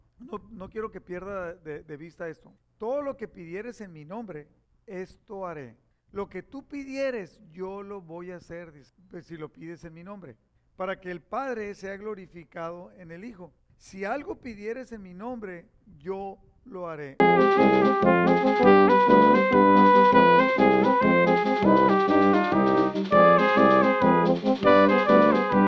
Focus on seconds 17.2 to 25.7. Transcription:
Already playing: tuba F2, flugelhorn G#4
17.36 euphonium G#3, french horn C4, flugelhorn G4, snare
17.49 snare
17.56 tuba C2, euphonium G#3, french horn C4, flugelhorn G#4, snare
17.72 snare
17.81 euphonium G#3, french horn C4, flugelhorn G4, snare
18.01 tuba F2, euphonium G#3, french horn C4, flugelhorn F4, kick
18.23 euphonium G#3, french horn C4, snare
18.27 flugelhorn G#4
18.35 snare
18.42 euphonium G#3, french horn C4, flugelhorn G#4, snare
18.54 snare
18.60 tuba G2, euphonium G3, french horn B3, kick
18.65 flugelhorn G4
18.85 euphonium G3, french horn B3, flugelhorn B4, snare
18.99 snare
19.07 tuba D2, euphonium G3, french horn B3, flugelhorn B4, snare
19.21 snare
19.30 euphonium G3, french horn B3, flugelhorn C5, snare
19.51 tuba G2, euphonium G3, french horn B3, flugelhorn B4, kick
19.75 euphonium G3, french horn B3, snare
19.84 snare
19.93 euphonium G3, french horn B3, snare
20.03 snare
20.12 tuba F2, euphonium G#3, french horn C4, flugelhorn B4, kick
20.36 euphonium G#3, french horn C4, flugelhorn C5, snare
20.47 snare
20.57 tuba C2, euphonium G#3, french horn C4, flugelhorn G#4, snare
20.70 snare
20.80 euphonium G#3, flugelhorn B4, snare
20.84 french horn C4
21.01 tuba F2, euphonium G#3, french horn C4, flugelhorn C5, kick
21.24 euphonium G#3, french horn C4, flugelhorn G#4, snare
21.35 snare
21.43 euphonium G#3, french horn C4, flugelhorn G#4, snare
21.54 snare
21.61 tuba C2, euphonium G3, french horn D#4, kick
21.65 flugelhorn B4
21.75 snare
21.87 euphonium G3, french horn D#4, flugelhorn G4, snare
21.98 snare
22.07 tuba G2, euphonium G3, french horn D#4, flugelhorn G4, snare
22.20 snare
22.32 euphonium G3, trumpet D4, french horn D#4, flugelhorn F4, snare
22.42 snare
22.51 tuba C2, euphonium G3, french horn D#4, trumpet D#4, flugelhorn G4, kick
22.65 snare
22.74 euphonium G3, french horn D#4, snare
22.92 euphonium G3, french horn D#4, snare
23.03 snare
23.12 tuba F2, euphonium G#3, french horn C4, trumpet G#4, flugelhorn D5, kick
23.36 euphonium G#3, french horn C4, trumpet G#4, flugelhorn C5, snare
23.47 snare
23.55 tuba C2, euphonium G#3, french horn C4, trumpet G#4, flugelhorn D5, snare
23.69 snare
23.82 euphonium G#3, french horn C4, trumpet G#4, flugelhorn C5, snare
24.01 tuba F2, euphonium G#3, french horn C4, trumpet G#4, flugelhorn B4, kick
24.23 euphonium G#3, french horn C4, snare
24.34 snare
24.43 euphonium G#3, french horn C4, snare
24.54 snare
24.60 tuba G2, euphonium G3, kick
24.65 french horn B3, trumpet B4, flugelhorn D5
24.87 euphonium G3, french horn B3, trumpet G#4, flugelhorn C5, snare
24.97 snare
25.06 tuba D2, euphonium G3, french horn B3, trumpet B4, flugelhorn D5, snare
25.20 snare
25.31 euphonium G3, french horn B3, trumpet G#4, flugelhorn C5, snare
25.50 tuba G2, euphonium G3, french horn B3, trumpet G4, flugelhorn B4, kick

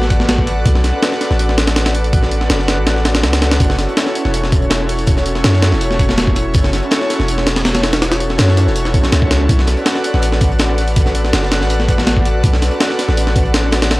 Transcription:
Already playing: 808-style bass A1, analog synth pad F#4 A4 B4 D5 F#5
0.02 snare
0.10 kick, closed hi-hat
0.20 snare
0.29 snare, closed hi-hat
0.39 kick
0.47 analog synth pad F#4 A4 B4 D5 F#5, closed hi-hat
0.66 808-style bass B1, analog synth pad F#4 A4 B4 D5 F#5, kick, closed hi-hat
0.75 snare
0.84 snare, closed hi-hat
1.03 snare, closed hi-hat
1.12 snare
1.21 snare, closed hi-hat
1.31 808-style bass A1, snare
1.39 closed hi-hat
1.49 snare
1.58 snare, closed hi-hat
1.67 snare, closed hi-hat
1.76 analog synth pad F#4 A4 B4 D5 F#5, snare, closed hi-hat
1.86 snare, closed hi-hat
1.95 closed hi-hat
2.04 closed hi-hat
2.13 analog synth pad F#4 A4 B4 D5 F#5, kick, closed hi-hat
2.23 snare
2.31 closed hi-hat
2.41 snare
2.50 808-style bass F#1, snare, closed hi-hat
2.59 snare
2.68 snare, closed hi-hat
2.78 808-style bass A1
2.87 snare, closed hi-hat
2.96 snare
3.05 snare, closed hi-hat
3.15 snare, closed hi-hat
3.23 808-style bass C#2, snare, closed hi-hat
3.33 snare, closed hi-hat
3.42 analog synth pad F#4 A4 B4 D5 F#5, snare, closed hi-hat
3.51 snare, closed hi-hat
3.60 808-style bass F#1, analog synth pad C#4 E4 F#4 A4 C#5, kick, closed hi-hat
3.70 snare
3.79 snare, closed hi-hat
3.89 closed hi-hat
3.97 snare, closed hi-hat
4.07 snare
4.15 closed hi-hat
4.25 808-style bass E1, snare
4.34 closed hi-hat
4.44 snare
4.52 kick, closed hi-hat
4.62 closed hi-hat
4.70 analog synth pad C#4 E4 F#4 A4 C#5, snare, closed hi-hat
4.89 closed hi-hat, open hi-hat
4.99 closed hi-hat
5.07 analog synth pad C#4 E4 F#4 A4 C#5, kick, closed hi-hat
5.17 snare, closed hi-hat
5.26 closed hi-hat
5.35 snare, closed hi-hat
5.44 808-style bass F#2, snare, closed hi-hat
5.54 snare
5.62 snare, closed hi-hat
5.72 808-style bass E1, snare
5.81 closed hi-hat
5.91 snare
5.99 kick, closed hi-hat
6.09 snare
6.18 snare, closed hi-hat
6.27 kick
6.36 analog synth pad C#4 E4 F#4 A4 C#5, closed hi-hat
6.54 808-style bass F#1, analog synth pad C#4 E4 F#4 A4 C#5, kick, closed hi-hat
6.64 snare
6.73 snare, closed hi-hat
6.82 closed hi-hat
6.91 snare, closed hi-hat
7.01 snare
7.10 snare, closed hi-hat
7.20 808-style bass E1, snare
7.28 closed hi-hat
7.37 snare
7.47 snare, closed hi-hat
7.56 snare, closed hi-hat
7.65 analog synth pad C#4 E4 F#4 A4 C#5, snare, closed hi-hat
7.75 snare, closed hi-hat
7.83 snare, closed hi-hat, open hi-hat
7.93 snare, closed hi-hat
8.02 analog synth pad C#4 E4 F#4 A4 C#5, snare, closed hi-hat
8.12 snare, closed hi-hat
8.20 closed hi-hat
8.29 snare, closed hi-hat
8.38 808-style bass F#2, snare, closed hi-hat
8.48 snare
8.57 snare, closed hi-hat
8.67 808-style bass E1, snare
8.76 closed hi-hat
8.85 snare
8.94 808-style bass B1, kick, closed hi-hat
9.03 snare
9.12 808-style bass C#2, snare, closed hi-hat
9.22 analog synth pad C#4 E4 F#4 A4 C#5, kick
9.31 snare, closed hi-hat
9.49 808-style bass B1, analog synth pad F#4 A4 B4 D5 F#5, kick, closed hi-hat
9.59 snare
9.67 snare, closed hi-hat
9.77 closed hi-hat
9.86 snare, closed hi-hat
9.96 snare
10.04 closed hi-hat
10.14 808-style bass A1, snare
10.22 closed hi-hat
10.32 snare
10.41 kick, closed hi-hat
10.51 closed hi-hat
10.59 analog synth pad F#4 A4 B4 D5 F#5, snare, closed hi-hat
10.78 closed hi-hat, open hi-hat
10.88 closed hi-hat
10.96 analog synth pad F#4 A4 B4 D5 F#5, kick, closed hi-hat
11.06 snare, closed hi-hat
11.15 closed hi-hat
11.25 snare, closed hi-hat
11.33 808-style bass F#1, snare, closed hi-hat
11.43 snare
11.51 snare, closed hi-hat
11.61 808-style bass A1, snare
11.69 closed hi-hat
11.79 snare
11.89 kick, closed hi-hat
11.98 snare
12.07 snare, closed hi-hat
12.17 kick
12.25 analog synth pad F#4 A4 B4 D5 F#5, closed hi-hat
12.43 808-style bass B1, analog synth pad F#4 A4 B4 D5 F#5, kick, closed hi-hat
12.53 snare
12.62 snare, closed hi-hat
12.71 closed hi-hat
12.80 snare, closed hi-hat
12.90 snare
12.99 snare, closed hi-hat
13.08 808-style bass A1, snare
13.17 closed hi-hat
13.27 snare
13.36 kick, closed hi-hat
13.45 closed hi-hat
13.54 analog synth pad F#4 A4 B4 D5 F#5, snare, closed hi-hat
13.72 snare, closed hi-hat, open hi-hat
13.82 snare, closed hi-hat
13.91 analog synth pad F#4 A4 B4 D5 F#5, snare, closed hi-hat

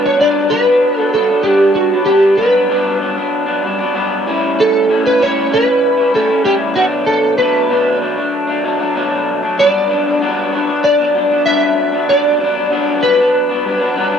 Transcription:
Already playing: clean electric guitar G2 F#3 B3 D4
0.06 electric slide guitar C#5
0.17 clean electric guitar G2 F#3 B3 D4, electric slide guitar D5
0.49 clean electric guitar G2 F#3 B3 D4, electric slide guitar B4
0.67 clean electric guitar F#3 B3 D4
0.98 clean electric guitar F#3 B3 D4, electric slide guitar A4
1.13 clean electric guitar G2 F#3 B3 D4, electric slide guitar A4
1.28 clean electric guitar F#3 B3 D4
1.43 clean electric guitar G2 B3 D4, electric slide guitar G4
1.75 electric slide guitar F#4
1.91 clean electric guitar F#3 B3 D4
2.06 clean electric guitar G2 B3, electric slide guitar G4
2.10 clean electric guitar D4
2.37 clean electric guitar G2 F#3 B3, electric slide guitar B4
2.42 clean electric guitar D4
2.69 clean electric guitar G2 F#3 B3 D4
3.01 clean electric guitar G2 F#3 B3 D4
3.16 clean electric guitar F#3 B3 D4
3.46 clean electric guitar B3 D4
3.50 clean electric guitar F#3
3.62 clean electric guitar G2 F#3 B3 D4
3.79 clean electric guitar F#3 B3 D4
3.94 clean electric guitar G2 F#3 B3 D4
4.26 clean electric guitar A2 G3 C#4 E4
4.60 electric slide guitar A4
4.88 clean electric guitar A2 G3 C#4 E4
5.06 electric slide guitar B4
5.19 clean electric guitar A2 G3 C#4 E4, electric slide guitar C#5
5.50 clean electric guitar A2 G3 C#4 E4, electric slide guitar B4
5.66 clean electric guitar G3 C#4 E4
5.97 clean electric guitar G3 C#4 E4
6.13 clean electric guitar A2 G3 C#4 E4, electric slide guitar A4
6.28 clean electric guitar G3 C#4 E4
6.44 clean electric guitar A2 G3 C#4 E4, electric slide guitar G4
6.75 clean electric guitar B2 F#3 A3 D4, electric slide guitar F#4
7.06 electric slide guitar A4
7.38 clean electric guitar B2 F#3 A3 D4, electric slide guitar B4
7.69 clean electric guitar B2 F#3 A3 D4
8.00 clean electric guitar B2 F#3 A3 D4
8.16 clean electric guitar F#3 A3 D4
8.47 clean electric guitar F#3 A3 D4
8.63 clean electric guitar B2 F#3 A3 D4
8.79 clean electric guitar F#3 A3 D4
8.95 clean electric guitar B2 F#3 A3 D4
9.43 clean electric guitar F#3 A3 D4
9.57 clean electric guitar G2 F#3 B3 D4, electric slide guitar D5
9.88 clean electric guitar G2 F#3 B3 D4
10.20 clean electric guitar G2 F#3 B3 D4
10.43 electric slide guitar C#5
10.51 clean electric guitar G2 F#3 B3 D4
10.67 clean electric guitar F#3 B3 D4
10.84 electric slide guitar D5
10.98 clean electric guitar F#3 B3 D4
11.14 clean electric guitar G2 F#3 B3 D4
11.30 clean electric guitar F#3 B3 D4
11.45 clean electric guitar G2 F#3 B3 D4, electric slide guitar E5
11.92 clean electric guitar F#3 B3 D4
12.08 clean electric guitar G2 F#3 B3 D4, electric slide guitar D5
12.40 clean electric guitar G2 F#3 B3 D4
12.71 clean electric guitar G2 F#3 B3 D4
13.01 clean electric guitar G2 F#3 B3 D4, electric slide guitar B4
13.18 clean electric guitar F#3 B3 D4
13.49 clean electric guitar F#3 B3 D4
13.64 clean electric guitar G2 F#3 B3 D4
13.79 clean electric guitar F#3 B3 D4
13.96 clean electric guitar G2 F#3 B3 D4

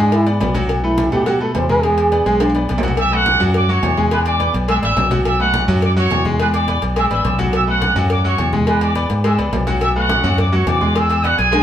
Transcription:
Already playing: trombone D4
0.00 fingered electric bass G#2, grand piano G#3 G#4 G#5
0.12 trombone E4, cowbell, high conga, low agogo
0.26 grand piano B3 B4 D5, cowbell
0.40 fingered electric bass B1, grand piano B3 B4 D5, cowbell, high conga, low timbale, low agogo
0.54 grand piano F#3 F#4 F#5, cowbell, high conga, low agogo
0.69 cowbell, high conga, low agogo
0.83 grand piano A3 A4 B4, trombone E4, high conga
0.98 cowbell, high conga, low agogo
1.12 fingered electric bass B2, grand piano A3 A4 B4, trombone G4, high conga, low conga, low agogo
1.26 grand piano F#3 F#4 F#5, trombone G4, cowbell, high conga
1.40 grand piano A3 A4 B4, trombone A4, high conga
1.54 fingered electric bass E2, trombone C5, cowbell, high conga, low timbale, low agogo
1.69 grand piano G#3 G#4 G#5, trombone B4, high conga
1.83 grand piano G#3 G#4 G#5, trombone G#4, cowbell, high conga, low agogo
1.98 cowbell, high conga, low agogo
2.12 grand piano B3 B4 D5, cowbell, high conga
2.26 fingered electric bass B1, grand piano G#3 G#4 G#5, cowbell, high conga, low agogo
2.40 cowbell, high conga, high timbale, low agogo
2.50 high timbale
2.55 grand piano B3 B4 D5, cowbell
2.69 fingered electric bass B1, grand piano B3 B4 D5, cowbell, high conga, low agogo
2.78 low timbale
2.83 grand piano F#3 F#4 F#5, cowbell, high conga, low agogo
2.88 low timbale
2.97 trumpet section E5 E6, cowbell, high conga, low agogo
3.12 grand piano A3 A4 B4, trumpet section F#4 F#5, high conga
3.26 cowbell, high conga, low agogo
3.40 fingered electric bass F#2, grand piano F#3 F#4 F#5, high conga, low conga, low agogo
3.54 trumpet section D5 D6, cowbell, high conga
3.69 grand piano F#3 F#4 F#5, trumpet section C#5 C#6, high conga
3.83 fingered electric bass E2, cowbell, high conga, low timbale, low agogo
3.97 grand piano G#3 G#4 G#5, high conga
4.11 grand piano G#3 G#4 G#5, trumpet section B4 B5, cowbell, high conga, low agogo
4.25 trumpet section D5 D6, cowbell, low agogo
4.40 grand piano B3 B4 D5, cowbell, high conga
4.54 fingered electric bass B1, cowbell, high conga, low agogo
4.68 grand piano G#3 G#4 G#5, trumpet section E5 E6, cowbell, low agogo
4.82 fingered electric bass A1, grand piano B3 B4 D5, trumpet section E5 E6, cowbell, high conga
4.97 fingered electric bass B1, cowbell, high conga, low timbale, low agogo
5.11 grand piano F#3 F#4 F#5, cowbell, high conga, low agogo
5.25 trumpet section E5 E6, cowbell, high conga, low agogo
5.40 grand piano A3 A4 B4, trumpet section F#4 F#5, high conga
5.54 cowbell, high conga, low agogo
5.68 fingered electric bass F#2, grand piano F#3 F#4 F#5, high conga, low conga, low agogo
5.82 trumpet section D5 D6, cowbell, high conga
5.97 grand piano F#3 F#4 F#5, trumpet section C#5 C#6, high conga
6.11 fingered electric bass E2, cowbell, high conga, low timbale, low agogo
6.25 grand piano G#3 G#4 G#5, high conga
6.39 grand piano G#3 G#4 G#5, trumpet section B4 B5, cowbell, high conga, low agogo
6.54 trumpet section D5 D6, cowbell, high conga, low agogo
6.68 grand piano B3 B4 D5, cowbell, high conga
6.82 fingered electric bass B1, cowbell, high conga, low agogo
6.96 grand piano G#3 G#4 G#5, trumpet section E5 E6, cowbell, high conga, low agogo
7.10 fingered electric bass A1, grand piano B3 B4 D5, trumpet section E5 E6, cowbell, high conga
7.25 fingered electric bass B1, cowbell, high conga, low agogo
7.39 grand piano F#3 F#4 F#5, cowbell, high conga, low agogo
7.53 trumpet section E5 E6, cowbell, high conga, low agogo
7.67 grand piano A3 A4 B4, trumpet section F#4 F#5, high conga
7.82 cowbell, high conga, low agogo
7.96 fingered electric bass F#2, grand piano F#3 F#4 F#5, high conga, low conga, low agogo
8.10 trumpet section D5 D6, cowbell, high conga
8.24 grand piano F#3 F#4 F#5, trumpet section C#5 C#6, high conga
8.38 fingered electric bass E2, cowbell, high conga, low agogo
8.53 grand piano G#3 G#4 G#5, high conga
8.67 grand piano G#3 G#4 G#5, trumpet section B4 B5, cowbell, high conga, low agogo
8.81 trumpet section D5 D6, cowbell, high conga, low agogo
8.95 grand piano B3 B4 D5, cowbell, high conga
9.10 fingered electric bass G#2, cowbell, high conga, low agogo
9.24 grand piano G#3 G#4 G#5, trumpet section E5 E6, cowbell, high conga, low agogo
9.38 fingered electric bass C#2, grand piano B3 B4 D5, cowbell, high conga
9.53 fingered electric bass B1, cowbell, high conga, low timbale, low agogo
9.67 grand piano F#3 F#4 F#5, cowbell, high conga, low agogo
9.81 trumpet section E5 E6, cowbell, high conga, low agogo
9.95 grand piano A3 A4 B4, trumpet section F#4 F#5, high conga
10.09 cowbell, high conga, low agogo
10.24 fingered electric bass F#2, grand piano F#3 F#4 F#5, high conga, low conga, low agogo
10.38 trumpet section D5 D6, cowbell, high conga, low conga
10.52 grand piano F#3 F#4 F#5, trumpet section C#5 C#6, high conga
10.66 fingered electric bass E2, trumpet section D5 D6, cowbell, high conga, low timbale, low agogo
10.81 grand piano G#3 G#4 G#5, high conga
10.95 grand piano G#3 G#4 G#5, trumpet section E5 E6, cowbell, high conga, low agogo
11.10 cowbell, high conga, low agogo
11.23 grand piano B3 B4 D5, trumpet section F#4 F#5, cowbell, high conga
11.38 fingered electric bass B1, trumpet section G#4 G#5, cowbell, high conga, low agogo
11.52 grand piano G#3 G#4 G#5, cowbell, high conga, high timbale, low agogo

